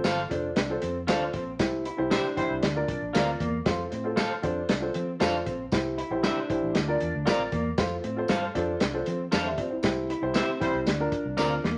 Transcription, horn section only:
0, 0, Header, 1, 2, 480
1, 0, Start_track
1, 0, Key_signature, -1, "major"
1, 0, Tempo, 515021
1, 1492, Time_signature, 4, 2, 24, 8
1, 10971, End_track
2, 0, Start_track
2, 0, Title_t, "Horn section"
2, 0, Program_c, 0, 61
2, 1973, Note_on_c, 0, 55, 82
2, 1974, Note_on_c, 0, 64, 85
2, 1975, Note_on_c, 0, 60, 88
2, 1975, Note_on_c, 0, 72, 96
2, 2075, Note_off_c, 0, 55, 0
2, 2075, Note_off_c, 0, 64, 0
2, 2076, Note_off_c, 0, 60, 0
2, 2076, Note_off_c, 0, 72, 0
2, 2203, Note_on_c, 0, 64, 101
2, 2206, Note_on_c, 0, 60, 93
2, 2206, Note_on_c, 0, 72, 101
2, 2207, Note_on_c, 0, 55, 89
2, 2359, Note_off_c, 0, 64, 0
2, 2361, Note_off_c, 0, 60, 0
2, 2361, Note_off_c, 0, 72, 0
2, 2362, Note_off_c, 0, 55, 0
2, 9653, Note_on_c, 0, 60, 86
2, 9653, Note_on_c, 0, 72, 93
2, 9655, Note_on_c, 0, 55, 77
2, 9656, Note_on_c, 0, 64, 83
2, 9753, Note_off_c, 0, 60, 0
2, 9753, Note_off_c, 0, 72, 0
2, 9755, Note_off_c, 0, 55, 0
2, 9755, Note_off_c, 0, 64, 0
2, 9894, Note_on_c, 0, 55, 92
2, 9894, Note_on_c, 0, 64, 102
2, 9902, Note_on_c, 0, 60, 93
2, 9902, Note_on_c, 0, 72, 102
2, 10046, Note_off_c, 0, 55, 0
2, 10046, Note_off_c, 0, 64, 0
2, 10051, Note_off_c, 0, 60, 0
2, 10051, Note_off_c, 0, 72, 0
2, 10971, End_track
0, 0, End_of_file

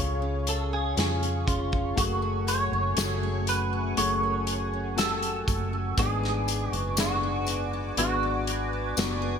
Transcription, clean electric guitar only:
0, 0, Header, 1, 2, 480
1, 0, Start_track
1, 0, Key_signature, 3, "minor"
1, 0, Tempo, 1000000
1, 947, Time_signature, 4, 2, 24, 8
1, 4510, End_track
2, 0, Start_track
2, 0, Title_t, "Clean electric guitar"
2, 0, Program_c, 0, 27
2, 0, Note_on_c, 0, 73, 93
2, 234, Note_on_c, 0, 69, 76
2, 244, Note_off_c, 0, 73, 0
2, 342, Note_off_c, 0, 69, 0
2, 351, Note_on_c, 0, 68, 95
2, 704, Note_off_c, 0, 68, 0
2, 706, Note_on_c, 0, 65, 75
2, 948, Note_off_c, 0, 65, 0
2, 950, Note_on_c, 0, 66, 92
2, 1192, Note_on_c, 0, 73, 98
2, 1195, Note_off_c, 0, 66, 0
2, 1673, Note_off_c, 0, 73, 0
2, 1675, Note_on_c, 0, 71, 88
2, 1894, Note_off_c, 0, 71, 0
2, 1909, Note_on_c, 0, 73, 87
2, 2390, Note_off_c, 0, 73, 0
2, 2392, Note_on_c, 0, 69, 82
2, 2874, Note_off_c, 0, 69, 0
2, 2876, Note_on_c, 0, 68, 89
2, 3222, Note_off_c, 0, 68, 0
2, 3222, Note_on_c, 0, 66, 89
2, 3358, Note_off_c, 0, 66, 0
2, 3360, Note_on_c, 0, 66, 79
2, 3826, Note_off_c, 0, 66, 0
2, 3832, Note_on_c, 0, 66, 66
2, 4510, Note_off_c, 0, 66, 0
2, 4510, End_track
0, 0, End_of_file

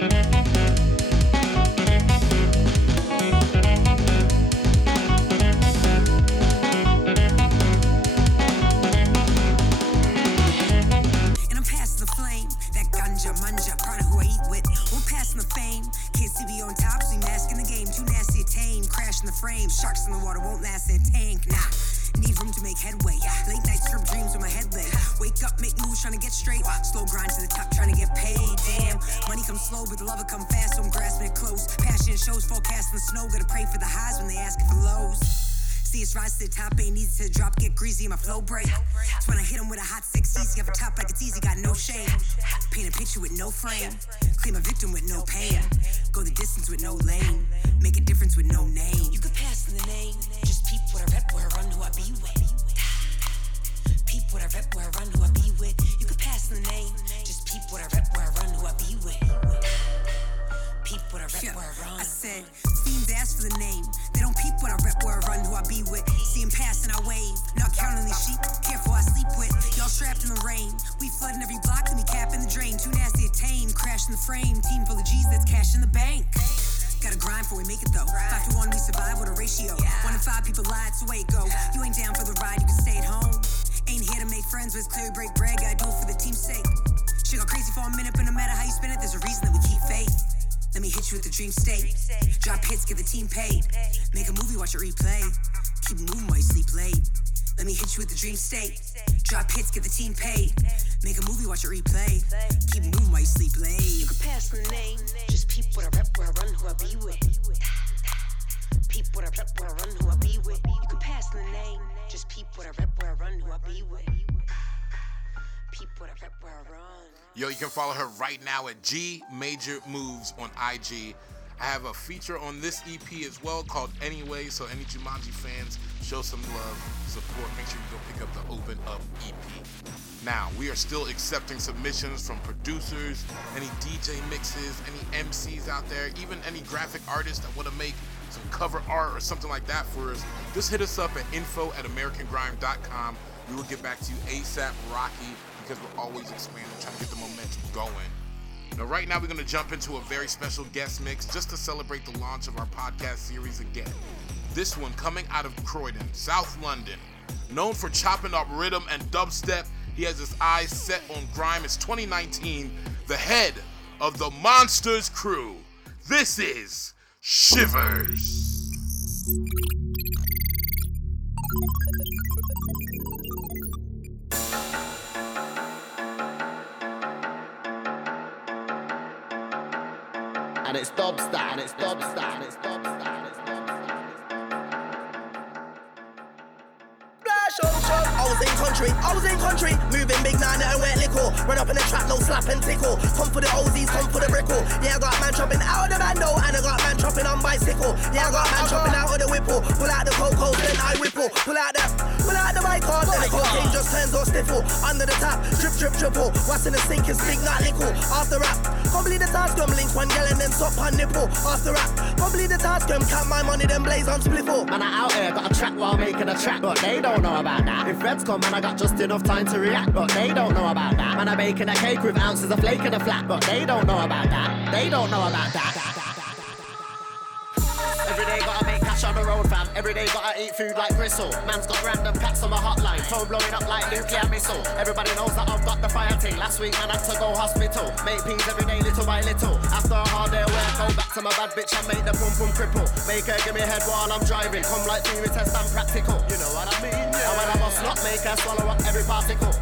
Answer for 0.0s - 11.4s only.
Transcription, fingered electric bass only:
0, 0, Header, 1, 3, 480
1, 0, Start_track
1, 0, Key_signature, 5, "minor"
1, 0, Tempo, 441176
1, 119, Time_signature, 4, 2, 24, 8
1, 12362, End_track
2, 0, Start_track
2, 0, Title_t, "Fingered electric bass"
2, 0, Program_c, 0, 33
2, 117, Note_on_c, 0, 32, 99
2, 447, Note_off_c, 0, 32, 0
2, 497, Note_on_c, 0, 32, 84
2, 803, Note_off_c, 0, 32, 0
2, 833, Note_on_c, 0, 32, 93
2, 944, Note_off_c, 0, 32, 0
2, 1214, Note_on_c, 0, 32, 85
2, 1295, Note_off_c, 0, 32, 0
2, 1693, Note_on_c, 0, 32, 100
2, 1774, Note_off_c, 0, 32, 0
2, 2035, Note_on_c, 0, 32, 98
2, 2366, Note_off_c, 0, 32, 0
2, 2410, Note_on_c, 0, 32, 90
2, 2719, Note_off_c, 0, 32, 0
2, 2755, Note_on_c, 0, 32, 90
2, 2865, Note_off_c, 0, 32, 0
2, 3135, Note_on_c, 0, 32, 83
2, 3215, Note_off_c, 0, 32, 0
2, 3614, Note_on_c, 0, 39, 98
2, 3695, Note_off_c, 0, 39, 0
2, 3954, Note_on_c, 0, 32, 100
2, 4286, Note_off_c, 0, 32, 0
2, 4336, Note_on_c, 0, 32, 84
2, 4642, Note_off_c, 0, 32, 0
2, 4677, Note_on_c, 0, 32, 96
2, 4786, Note_off_c, 0, 32, 0
2, 5058, Note_on_c, 0, 32, 86
2, 5137, Note_off_c, 0, 32, 0
2, 5535, Note_on_c, 0, 32, 100
2, 5615, Note_off_c, 0, 32, 0
2, 5875, Note_on_c, 0, 32, 106
2, 6207, Note_off_c, 0, 32, 0
2, 6256, Note_on_c, 0, 32, 91
2, 6562, Note_off_c, 0, 32, 0
2, 6597, Note_on_c, 0, 32, 93
2, 6706, Note_off_c, 0, 32, 0
2, 6976, Note_on_c, 0, 32, 89
2, 7056, Note_off_c, 0, 32, 0
2, 7451, Note_on_c, 0, 32, 100
2, 7533, Note_off_c, 0, 32, 0
2, 7795, Note_on_c, 0, 32, 100
2, 8126, Note_off_c, 0, 32, 0
2, 8173, Note_on_c, 0, 32, 90
2, 8481, Note_off_c, 0, 32, 0
2, 8518, Note_on_c, 0, 32, 87
2, 8626, Note_off_c, 0, 32, 0
2, 8896, Note_on_c, 0, 32, 88
2, 8975, Note_off_c, 0, 32, 0
2, 9375, Note_on_c, 0, 32, 99
2, 9455, Note_off_c, 0, 32, 0
2, 9714, Note_on_c, 0, 32, 99
2, 10046, Note_off_c, 0, 32, 0
2, 10096, Note_on_c, 0, 32, 90
2, 10402, Note_off_c, 0, 32, 0
2, 10436, Note_on_c, 0, 32, 92
2, 10545, Note_off_c, 0, 32, 0
2, 10816, Note_on_c, 0, 32, 86
2, 10896, Note_off_c, 0, 32, 0
2, 11293, Note_on_c, 0, 39, 93
2, 11374, Note_off_c, 0, 39, 0
2, 11636, Note_on_c, 0, 32, 97
2, 11967, Note_off_c, 0, 32, 0
2, 12014, Note_on_c, 0, 32, 89
2, 12321, Note_off_c, 0, 32, 0
2, 12362, End_track
3, 0, Start_track
3, 0, Title_t, "Muted fingered electric bass strokes"
3, 1077, Note_on_c, 9, 29, 40
3, 1186, Note_off_c, 9, 29, 0
3, 4919, Note_on_c, 9, 29, 42
3, 5028, Note_off_c, 9, 29, 0
3, 8758, Note_on_c, 9, 29, 42
3, 8867, Note_off_c, 9, 29, 0
3, 12362, End_track
0, 0, End_of_file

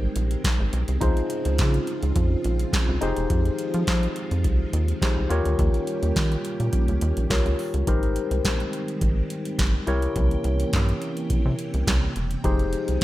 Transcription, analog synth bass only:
0, 0, Header, 1, 2, 480
1, 0, Start_track
1, 0, Key_signature, -4, "major"
1, 0, Tempo, 571429
1, 853, Time_signature, 4, 2, 24, 8
1, 10953, End_track
2, 0, Start_track
2, 0, Title_t, "Analog synth bass"
2, 0, Program_c, 0, 38
2, 134, Note_on_c, 0, 34, 88
2, 302, Note_off_c, 0, 34, 0
2, 501, Note_on_c, 0, 32, 101
2, 580, Note_off_c, 0, 32, 0
2, 614, Note_on_c, 0, 35, 93
2, 703, Note_off_c, 0, 35, 0
2, 743, Note_on_c, 0, 36, 84
2, 821, Note_off_c, 0, 36, 0
2, 854, Note_on_c, 0, 37, 109
2, 943, Note_off_c, 0, 37, 0
2, 1223, Note_on_c, 0, 37, 93
2, 1335, Note_on_c, 0, 49, 95
2, 1348, Note_off_c, 0, 37, 0
2, 1503, Note_off_c, 0, 49, 0
2, 1704, Note_on_c, 0, 37, 89
2, 1782, Note_off_c, 0, 37, 0
2, 1813, Note_on_c, 0, 41, 103
2, 1982, Note_off_c, 0, 41, 0
2, 2058, Note_on_c, 0, 34, 102
2, 2225, Note_off_c, 0, 34, 0
2, 2425, Note_on_c, 0, 36, 93
2, 2503, Note_off_c, 0, 36, 0
2, 2538, Note_on_c, 0, 29, 90
2, 2626, Note_off_c, 0, 29, 0
2, 2665, Note_on_c, 0, 28, 99
2, 2743, Note_off_c, 0, 28, 0
2, 2773, Note_on_c, 0, 41, 109
2, 2942, Note_off_c, 0, 41, 0
2, 3144, Note_on_c, 0, 53, 95
2, 3222, Note_off_c, 0, 53, 0
2, 3256, Note_on_c, 0, 53, 89
2, 3424, Note_off_c, 0, 53, 0
2, 3623, Note_on_c, 0, 41, 81
2, 3734, Note_on_c, 0, 36, 106
2, 3746, Note_off_c, 0, 41, 0
2, 3902, Note_off_c, 0, 36, 0
2, 3975, Note_on_c, 0, 39, 102
2, 4143, Note_off_c, 0, 39, 0
2, 4344, Note_on_c, 0, 36, 93
2, 4422, Note_off_c, 0, 36, 0
2, 4456, Note_on_c, 0, 39, 105
2, 4544, Note_off_c, 0, 39, 0
2, 4584, Note_on_c, 0, 38, 95
2, 4662, Note_off_c, 0, 38, 0
2, 4695, Note_on_c, 0, 39, 124
2, 4784, Note_off_c, 0, 39, 0
2, 5063, Note_on_c, 0, 39, 86
2, 5142, Note_off_c, 0, 39, 0
2, 5177, Note_on_c, 0, 51, 97
2, 5344, Note_off_c, 0, 51, 0
2, 5544, Note_on_c, 0, 46, 82
2, 5622, Note_off_c, 0, 46, 0
2, 5785, Note_on_c, 0, 37, 85
2, 5863, Note_off_c, 0, 37, 0
2, 5897, Note_on_c, 0, 39, 113
2, 5985, Note_off_c, 0, 39, 0
2, 6024, Note_on_c, 0, 34, 76
2, 6102, Note_off_c, 0, 34, 0
2, 6134, Note_on_c, 0, 36, 105
2, 6223, Note_off_c, 0, 36, 0
2, 6262, Note_on_c, 0, 37, 103
2, 6341, Note_off_c, 0, 37, 0
2, 6501, Note_on_c, 0, 37, 96
2, 6580, Note_off_c, 0, 37, 0
2, 6614, Note_on_c, 0, 32, 102
2, 6872, Note_off_c, 0, 32, 0
2, 6981, Note_on_c, 0, 36, 93
2, 7060, Note_off_c, 0, 36, 0
2, 7095, Note_on_c, 0, 34, 89
2, 7263, Note_off_c, 0, 34, 0
2, 7573, Note_on_c, 0, 32, 97
2, 7742, Note_off_c, 0, 32, 0
2, 8054, Note_on_c, 0, 31, 99
2, 8222, Note_off_c, 0, 31, 0
2, 8294, Note_on_c, 0, 36, 92
2, 8462, Note_off_c, 0, 36, 0
2, 8534, Note_on_c, 0, 36, 117
2, 8702, Note_off_c, 0, 36, 0
2, 8774, Note_on_c, 0, 36, 99
2, 8943, Note_off_c, 0, 36, 0
2, 9016, Note_on_c, 0, 43, 96
2, 9184, Note_off_c, 0, 43, 0
2, 9493, Note_on_c, 0, 48, 47
2, 9544, Note_off_c, 0, 48, 0
2, 9622, Note_on_c, 0, 48, 93
2, 9701, Note_off_c, 0, 48, 0
2, 9862, Note_on_c, 0, 36, 88
2, 9941, Note_off_c, 0, 36, 0
2, 9973, Note_on_c, 0, 36, 97
2, 10142, Note_off_c, 0, 36, 0
2, 10216, Note_on_c, 0, 28, 85
2, 10384, Note_off_c, 0, 28, 0
2, 10452, Note_on_c, 0, 29, 114
2, 10710, Note_off_c, 0, 29, 0
2, 10824, Note_on_c, 0, 36, 72
2, 10902, Note_off_c, 0, 36, 0
2, 10953, End_track
0, 0, End_of_file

